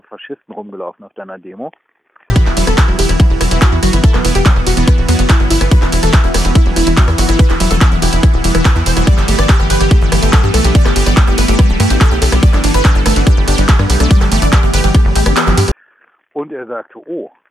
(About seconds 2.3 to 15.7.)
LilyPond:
<<
  \new Staff \with { instrumentName = "Supersaw synth" } { \time 4/4 \key e \minor \tempo 4 = 143 b'16 e'16 e'16 a'16 e'16 e'16 g'16 e'16 e'16 r16 e'16 e'16 fis'16 e'16 fis'16 e'16 | a'16 b16 b16 g'16 b16 b16 fis'16 b16 b16 r16 b16 b16 e'16 b16 e'16 b16 | b'16 e'16 e'16 a'16 e'16 e'16 g'16 e'16 e'16 r16 e'16 e'16 fis'16 e'16 fis'16 e'16 | b'16 e'16 e'16 a'16 e'16 e'16 g'16 e'16 e'16 r16 e'16 e'16 b'16 e'16 c''16 e'16 |
d''16 g'16 g'16 d''16 g'16 g'16 b'16 g'16 g'16 r16 g'16 g'16 a'16 g'16 a'16 g'16 | d''16 g'16 g'16 d''16 g'16 g'16 b'16 g'16 g'16 r16 g'16 g'16 a'16 g'16 a'16 g'16 | d''16 d'16 d'16 b'16 d'16 d'16 a'16 d'16 d'16 r16 d'16 d'16 g'16 d'16 g'16 d'16 | d''16 g'16 g'16 d''16 g'16 g'16 b'16 g'16 g'16 r16 g'16 g'16 g'16 g'16 g'16 g'16 | }
  \new Staff \with { instrumentName = "Synth arpeggio sound" } { \time 4/4 \key e \minor e16 fis'16 fis16 b16 e'16 fis16 e'16 e16 fis16 e16 fis16 e16 e16 fis'16 fis16 b16 | e'16 fis16 e'16 e16 fis16 e16 fis16 e16 e16 fis'16 fis16 b16 e'16 fis16 e'16 e16 | fis16 e16 fis16 e16 e16 fis'16 fis16 b16 e'16 fis16 e'16 e16 fis16 e16 fis16 e16 | e16 fis'16 fis16 b16 e'16 fis16 e'16 e16 fis16 e16 g16 e16 e'16 e16 e16 fis16 |
g16 a'16 a16 d'16 g'16 a16 g'16 g16 a16 g16 a16 a16 g16 a'16 a16 d'16 | g'16 a16 g'16 g16 a16 g16 a16 a16 g16 a'16 a16 d'16 g'16 a16 g'16 g16 | a16 g16 a16 a16 g16 a'16 a16 d'16 g'16 a16 g'16 g16 a16 g16 a16 a16 | g16 a'16 a16 d'16 g'16 a16 g'16 g16 a16 g16 a16 d'16 b16 fis16 g'16 g16 | }
  \new Staff \with { instrumentName = "Synth drone" } { \clef bass \time 4/4 \key e \minor <e b>1~ | <e b>1~ | <e b>1~ | <e b>1~ |
<e b>1~ | <e b>1~ | <e b>1~ | <e b>1 | }
  \new Staff \with { instrumentName = "Analog synth bass" } { \clef bass \time 4/4 \key e \minor r16 e,,16 e,,16 e,,16 r16 e,,16 e,,16 e,,16 r16 e,,16 e,,16 e,,16 r16 e,16 g,,16 g,,16 | r16 e,,16 e,,16 e,,16 r16 e,,16 e,,16 e,,16 r16 d,,16 e,16 fis,,16 r16 g,,16 g,,16 g,,16 | r16 e,,16 e,,16 e,,16 r16 e,,16 e,,16 e,,16 r16 e,,16 e,,16 e,,16 r16 e,16 g,,16 g,,16 | r16 e,,16 e,,16 e,,16 r16 e,,16 e,,16 e,,16 r16 d,,16 e,,16 e,,16 r16 e,16 e,,16 e,,16 |
r16 g,,16 g,,16 g,,16 r16 g,,16 g,,16 g,,16 r16 g,,16 g,,16 g,,16 r16 g,16 b,,16 b,,16 | r16 g,,16 g,,16 g,,16 r16 g,,16 g,,16 g,,16 r16 d,,16 g,16 a,,16 r16 b,,16 b,,16 b,,16 | r16 g,,16 g,,16 g,,16 r16 g,,16 g,,16 g,,16 r16 g,,16 g,,16 g,,16 r16 g,16 b,,16 b,,16 | r16 g,,16 g,,16 g,,16 r16 g,,16 g,,16 g,,16 r16 g,,16 a,,16 g,,16 r16 g,,16 g,16 g,,16 | }
  \new DrumStaff \with { instrumentName = "Drums" } \drummode { \time 4/4 <hh bd cymr ss>16 hc16 <hho cymr>16 <hh ss>16 <hc hh bd cymr>16 ss16 <hho cymr>16 <hh ss>16 <hh bd cymr>8 <hho cymr ss>16 hh16 <hc hh bd cymr ss>8 <hho cymr ss>16 hh16 | <hh bd cymr>16 <hc ss>16 <hho cymr>16 <hh ss>16 <hc hh bd cymr>16 ss16 <hho cymr>16 hh16 <hh bd cymr ss>8 <hho cymr ss>16 hh16 <hc hh bd cymr ss>8 <hho cymr>16 <hh ss>16 | <hh bd cymr>16 <hc ss>16 <hho cymr>16 <hh ss>16 <hc hh bd cymr>8 <hho cymr ss>16 hh16 <hh bd cymr ss>8 <hho cymr ss>16 hh16 <hc hh bd cymr>16 ss16 <hho cymr>16 <hh ss>16 | <hh bd cymr>16 <hc ss>16 <hho cymr>16 hh16 <hc hh bd cymr ss>8 <hho cymr>16 hh16 <hh bd cymr ss>8 <hho cymr>16 <hh ss>16 <hc hh bd cymr>16 <hc ss>16 <hho cymr>16 <hh ss>16 |
<hh bd cymr ss>16 hc16 <hho cymr>16 <hh ss>16 <hc hh bd cymr>16 ss16 <hho cymr>16 <hh ss>16 <hh bd cymr>8 <hho cymr ss>16 hh16 <hc hh bd cymr ss>8 <hho cymr ss>16 hh16 | <hh bd cymr>16 <hc ss>16 <hho cymr>16 <hh ss>16 <hc hh bd cymr>16 ss16 <hho cymr>16 hh16 <hh bd cymr ss>8 <hho cymr ss>16 hh16 <hc hh bd cymr ss>8 <hho cymr>16 <hh ss>16 | <hh bd cymr>16 <hc ss>16 <hho cymr>16 <hh ss>16 <hc hh bd cymr>8 <hho cymr ss>16 hh16 <hh bd cymr ss>8 <hho cymr ss>16 hh16 <hc hh bd cymr>16 ss16 <hho cymr>16 <hh ss>16 | <hh bd cymr>16 <hc ss>16 <hho cymr>16 hh16 <hc hh bd cymr ss>8 <hho cymr>16 hh16 <hh bd cymr ss>8 <hho cymr>16 <hh ss>16 <hc hh cymr>16 <hc ss>16 <hho cymr>16 <hh ss>16 | }
>>